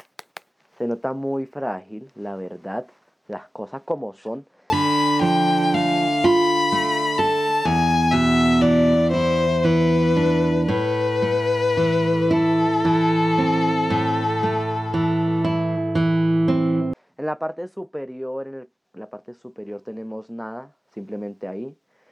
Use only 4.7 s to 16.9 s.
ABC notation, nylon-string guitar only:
X:1
M:12/8
L:1/8
Q:3/8=39
K:Am
V:1 name="Nylon-string guitar" clef=bass
D, F, A, F A, A E,, B,, E, E E, D | A,, A, E, E E, C A,, A, E, E E, C |]